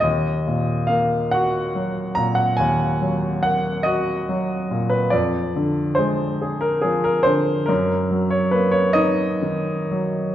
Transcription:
0.00 2.55 D#2 medium
0.00 0.89 D#5 medium
0.47 1.17 A#2 soft
0.87 1.58 A#3 soft
0.87 1.32 F5 medium
1.31 2.01 F#4 soft
1.31 2.17 F#5 medium
1.75 2.43 F#3 soft
2.15 2.85 A#2 soft
2.15 2.37 A#5 medium
2.35 2.58 F#5 medium
2.57 5.08 D#2 medium
2.57 3.43 G#5 medium
3.01 3.70 F#3 soft
3.43 4.12 A#3 soft
3.43 3.86 F#5 medium
3.83 4.53 F#4 soft
3.83 4.89 D#5 medium
4.29 4.95 F#3 soft
4.71 5.13 A#2 soft
4.90 5.11 B4 medium
5.10 7.66 F2 medium
5.10 5.96 D5 medium
5.56 6.24 D3 soft
5.95 6.67 G#3 soft
5.95 6.61 C5 medium
6.42 6.80 G#4 medium
6.61 6.83 A#4 medium
6.81 7.53 F3 soft
6.81 7.04 G#4 medium
7.04 7.26 A#4 medium
7.23 7.69 D3 soft
7.23 7.68 C5 medium
7.66 10.34 F#2 medium
7.66 8.31 A#4 medium
8.11 8.79 F#3 soft
8.30 8.53 C#5 medium
8.51 9.24 A#3 soft
8.51 8.74 B4 medium
8.71 8.95 C#5 medium
8.93 9.71 D#4 medium
8.93 10.34 D#5 medium
9.42 10.21 D#3 soft
9.91 10.34 F#3 soft

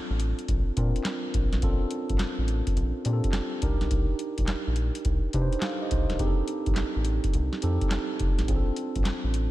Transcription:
0.00 0.21 C4 medium
0.00 0.21 D4 medium
0.00 0.21 F4 medium
0.00 0.22 A4 medium
0.10 0.33 A1 medium
0.20 closed hi-hat medium
0.39 closed hi-hat medium
0.48 0.64 A#1 loud
0.48 kick medium
0.48 closed hi-hat medium
0.77 0.92 A#2 loud
0.77 1.44 C4 medium
0.77 1.45 D4 medium
0.77 1.45 F4 medium
0.77 1.45 A#4 medium
0.77 kick medium
0.77 closed hi-hat medium
0.96 closed hi-hat medium
1.04 snare loud
1.04 clap medium
1.04 closed hi-hat medium
1.34 1.49 A#1 medium
1.34 kick medium
1.34 closed hi-hat medium
1.53 1.61 A1 medium
1.53 snare medium
1.53 closed hi-hat medium
1.62 1.78 A#1 loud
1.62 2.50 C4 medium
1.62 1.71 C#4 medium
1.62 2.50 F4 medium
1.62 2.50 A4 medium
1.62 kick loud
1.62 closed hi-hat medium
1.70 2.53 D4 medium
1.91 closed hi-hat medium
2.09 2.18 A1 medium
2.09 kick medium
2.09 closed hi-hat medium
2.19 2.27 A1 medium
2.19 snare loud
2.19 clap loud
2.19 closed hi-hat medium
2.38 2.62 A1 medium
2.48 closed hi-hat medium
2.67 kick medium
2.67 closed hi-hat medium
2.77 2.92 A#1 loud
2.77 closed hi-hat medium
3.05 3.21 A#2 loud
3.05 3.63 C4 medium
3.05 3.61 D4 medium
3.05 3.63 F4 medium
3.05 3.15 G4 medium
3.05 closed hi-hat medium
3.13 3.66 A4 medium
3.24 kick medium
3.24 closed hi-hat medium
3.32 snare loud
3.32 clap medium
3.32 closed hi-hat medium
3.62 3.78 C2 medium
3.62 4.56 D4 medium
3.62 4.56 D#4 medium
3.62 4.56 G4 medium
3.62 4.56 A#4 loud
3.62 kick medium
3.62 closed hi-hat medium
3.81 3.89 B1 medium
3.81 snare medium
3.81 closed hi-hat medium
3.91 4.06 C2 loud
3.91 kick loud
3.91 closed hi-hat medium
4.19 closed hi-hat medium
4.38 4.46 A#1 medium
4.38 kick medium
4.38 closed hi-hat medium
4.47 4.56 A#1 medium
4.47 snare loud
4.47 clap medium
4.47 closed hi-hat medium
4.67 4.90 A#1 medium
4.76 closed hi-hat medium
4.95 closed hi-hat medium
5.05 5.20 C2 medium
5.05 kick medium
5.05 closed hi-hat medium
5.33 5.49 C3 medium
5.33 5.63 D4 medium
5.33 5.63 D#4 medium
5.33 5.63 G4 medium
5.33 5.43 B4 medium
5.33 kick medium
5.33 closed hi-hat medium
5.42 5.66 C5 medium
5.52 closed hi-hat medium
5.61 5.81 A4 medium
5.61 5.81 F5 medium
5.61 snare loud
5.61 clap medium
5.61 closed hi-hat medium
5.82 5.91 G4 medium
5.82 5.91 D#5 medium
5.91 6.07 C2 medium
5.91 6.09 D#4 medium
5.91 6.09 C5 medium
5.91 kick medium
5.91 closed hi-hat medium
6.10 6.18 E1 medium
6.10 6.37 D4 medium
6.10 6.37 A#4 medium
6.10 snare medium
6.10 closed hi-hat medium
6.19 6.35 F1 loud
6.19 7.06 C4 medium
6.19 7.07 D#4 medium
6.19 7.07 G4 medium
6.19 6.29 G#4 medium
6.19 kick loud
6.19 closed hi-hat medium
6.27 7.10 A4 medium
6.48 closed hi-hat medium
6.66 6.75 A1 medium
6.66 kick medium
6.66 closed hi-hat medium
6.76 6.85 A1 medium
6.76 snare loud
6.76 clap loud
6.76 closed hi-hat medium
6.96 7.19 A1 medium
7.05 closed hi-hat medium
7.24 kick loud
7.24 closed hi-hat medium
7.34 7.49 C2 loud
7.34 closed hi-hat medium
7.53 snare medium
7.62 7.78 F2 loud
7.62 8.30 C4 medium
7.62 8.30 D#4 medium
7.62 8.30 G4 medium
7.62 8.31 A4 medium
7.62 closed hi-hat medium
7.81 kick medium
7.81 closed hi-hat medium
7.90 snare loud
7.90 clap medium
7.90 closed hi-hat medium
8.19 8.35 F1 medium
8.19 kick medium
8.19 closed hi-hat medium
8.39 8.47 A1 medium
8.39 snare medium
8.39 closed hi-hat medium
8.48 8.64 A#1 loud
8.48 9.35 C4 medium
8.48 9.35 D4 medium
8.48 9.36 F4 medium
8.48 8.57 G#4 medium
8.48 kick loud
8.48 closed hi-hat medium
8.56 9.39 A4 medium
8.76 closed hi-hat medium
8.96 9.04 A1 medium
8.96 kick medium
8.96 closed hi-hat medium
9.05 9.13 A1 soft
9.05 snare loud
9.05 clap medium
9.05 closed hi-hat medium
9.24 9.47 A1 medium
9.34 closed hi-hat medium

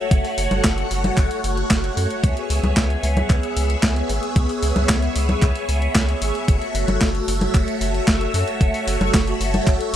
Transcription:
0.00 2.20 A3 medium
0.00 2.20 F#4 medium
0.00 6.45 C#5 medium
0.11 0.21 F#1 loud
0.11 2.22 F#5 medium
0.11 kick loud
0.11 closed hi-hat loud
0.25 open hi-hat medium
0.38 0.48 F#1 medium
0.38 open hi-hat loud
0.51 0.61 F#1 loud
0.51 closed hi-hat soft
0.51 high conga medium
0.64 0.84 F#1 loud
0.64 kick loud
0.64 snare loud
0.64 clap loud
0.64 closed hi-hat medium
0.78 closed hi-hat soft
0.91 1.10 F#1 loud
0.91 open hi-hat loud
1.04 closed hi-hat soft
1.04 high conga medium
1.17 1.27 F#1 medium
1.17 kick loud
1.17 clap medium
1.17 closed hi-hat medium
1.31 closed hi-hat soft
1.44 1.63 F#1 medium
1.44 open hi-hat loud
1.57 closed hi-hat soft
1.70 1.90 F#1 loud
1.70 kick loud
1.70 snare loud
1.70 clap medium
1.70 closed hi-hat loud
1.84 closed hi-hat soft
1.97 2.07 F#2 medium
1.97 open hi-hat loud
2.10 closed hi-hat soft
2.24 2.33 C#2 medium
2.24 6.44 B3 medium
2.24 6.44 G#4 medium
2.24 9.95 E5 medium
2.24 kick loud
2.24 closed hi-hat medium
2.37 closed hi-hat soft
2.50 2.60 C#2 medium
2.50 open hi-hat loud
2.63 2.73 C#2 loud
2.63 closed hi-hat soft
2.63 high conga medium
2.77 2.96 C#2 loud
2.77 kick loud
2.77 snare loud
2.77 clap medium
2.77 closed hi-hat medium
2.90 closed hi-hat soft
3.03 3.23 C#2 loud
3.03 open hi-hat loud
3.17 closed hi-hat soft
3.17 high conga medium
3.30 3.40 C#2 medium
3.30 kick loud
3.30 clap medium
3.30 closed hi-hat medium
3.43 closed hi-hat soft
3.57 3.76 C#2 medium
3.57 open hi-hat loud
3.70 closed hi-hat soft
3.83 4.02 C#2 loud
3.83 kick loud
3.83 snare loud
3.83 clap medium
3.83 closed hi-hat medium
3.96 closed hi-hat soft
4.10 4.19 G#1 medium
4.10 open hi-hat loud
4.23 closed hi-hat soft
4.36 4.46 C#2 loud
4.36 kick loud
4.36 closed hi-hat medium
4.49 open hi-hat medium
4.63 4.72 C#2 loud
4.63 open hi-hat loud
4.76 4.86 C#2 loud
4.76 closed hi-hat soft
4.76 high conga medium
4.89 5.09 C#2 loud
4.89 kick loud
4.89 snare loud
4.89 clap medium
4.89 closed hi-hat medium
5.02 closed hi-hat soft
5.16 5.35 C#2 loud
5.16 open hi-hat loud
5.29 closed hi-hat soft
5.29 high conga medium
5.42 5.52 C#2 medium
5.42 kick loud
5.42 clap soft
5.42 closed hi-hat medium
5.56 closed hi-hat soft
5.69 5.88 C#2 medium
5.69 open hi-hat loud
5.82 closed hi-hat soft
5.95 6.15 C#2 loud
5.95 kick loud
5.95 snare loud
5.95 clap medium
5.95 closed hi-hat medium
6.09 closed hi-hat soft
6.22 6.32 G#1 medium
6.22 open hi-hat loud
6.35 closed hi-hat soft
6.48 6.58 F#1 medium
6.48 9.95 A3 medium
6.48 9.95 F#4 medium
6.48 9.95 C#5 medium
6.48 kick loud
6.48 closed hi-hat medium
6.62 closed hi-hat soft
6.75 6.85 F#1 loud
6.75 open hi-hat loud
6.88 6.98 F#1 loud
6.88 closed hi-hat soft
6.88 high conga medium
7.01 7.21 F#1 loud
7.01 kick loud
7.01 snare loud
7.01 clap medium
7.01 closed hi-hat medium
7.15 closed hi-hat soft
7.28 7.47 F#1 loud
7.28 open hi-hat loud
7.41 closed hi-hat soft
7.41 high conga medium
7.54 7.64 F#1 medium
7.54 kick loud
7.54 clap soft
7.54 closed hi-hat medium
7.68 closed hi-hat soft
7.81 8.00 F#1 medium
7.81 open hi-hat loud
7.94 closed hi-hat soft
8.08 8.27 F#1 loud
8.08 kick loud
8.08 snare loud
8.08 clap medium
8.08 closed hi-hat medium
8.21 closed hi-hat soft
8.34 8.44 F#2 medium
8.34 open hi-hat loud
8.48 closed hi-hat soft
8.61 8.71 F#1 medium
8.61 kick loud
8.61 closed hi-hat medium
8.74 open hi-hat medium
8.87 8.97 F#1 medium
8.87 open hi-hat loud
9.01 9.10 F#1 loud
9.01 closed hi-hat soft
9.01 high conga medium
9.14 9.33 F#1 loud
9.14 kick loud
9.14 snare loud
9.14 clap medium
9.14 closed hi-hat medium
9.28 closed hi-hat soft
9.40 9.60 F#1 loud
9.40 open hi-hat loud
9.54 closed hi-hat soft
9.54 high conga medium
9.67 9.77 F#1 medium
9.67 kick loud
9.67 clap medium
9.67 closed hi-hat medium
9.81 closed hi-hat soft

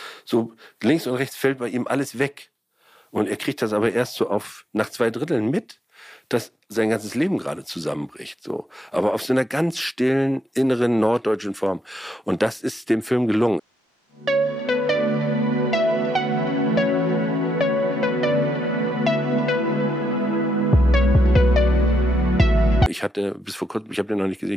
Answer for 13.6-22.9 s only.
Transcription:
14.07 15.72 D3 medium
14.07 15.72 A3 medium
14.07 15.72 B3 medium
14.07 19.03 F#4 medium
14.07 17.37 B4 medium
14.27 14.66 C#5 medium
14.69 14.89 B4 medium
14.89 15.29 D5 medium
15.73 17.38 E3 medium
15.73 17.38 A3 medium
15.73 17.38 C#4 medium
15.73 16.12 E5 loud
16.15 16.74 F#5 medium
16.77 17.36 C#5 medium
17.40 20.70 D3 medium
17.40 19.05 A3 medium
17.40 20.70 B3 medium
17.40 20.70 B4 medium
17.61 18.00 C#5 medium
18.03 18.22 B4 medium
18.23 18.62 D5 medium
19.06 20.72 G#3 medium
19.06 20.72 E4 medium
19.06 19.46 E5 loud
19.48 20.69 B4 medium
20.73 21.13 B1 loud
20.73 22.38 D3 medium
20.73 22.86 F#3 medium
20.73 22.86 A3 medium
20.73 22.86 B3 medium
20.73 22.38 F#4 medium
20.94 21.33 C#5 medium
21.15 21.35 B1 loud
21.35 22.36 B1 loud
21.35 21.55 B4 medium
21.56 21.95 D5 medium
22.40 22.80 A1 loud
22.40 22.86 C#3 medium
22.40 22.86 E4 medium
22.40 22.79 E5 loud
22.82 22.86 A1 loud
22.82 22.86 F#5 medium

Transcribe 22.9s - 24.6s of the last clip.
Ich hatte bis vor kurzem, ich habe den noch nicht gesehen.